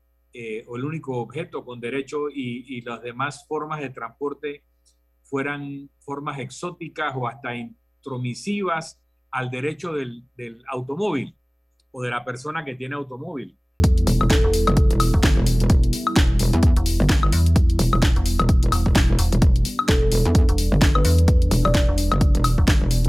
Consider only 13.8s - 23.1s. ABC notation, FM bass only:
X:1
M:4/4
L:1/16
Q:"Swing 16ths" 1/4=129
K:Em
V:1 name="FM bass" clef=bass
E,,2 z3 E,,,2 z4 E,,, z4 | z8 z E,,,2 z3 E,,2- | E,,2 z3 E,,,2 z3 E,,, z3 E,,, z | z8 z E,,,2 z3 E,,2- |
E,,2 z3 E,,,2 z4 E,,, z4 |]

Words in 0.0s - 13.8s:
eh, o el único objeto con derecho y, las demás formas de transporte fueran formas exóticas o hasta intromisivas al derecho del, del automóvil o de la persona que tiene automóvil.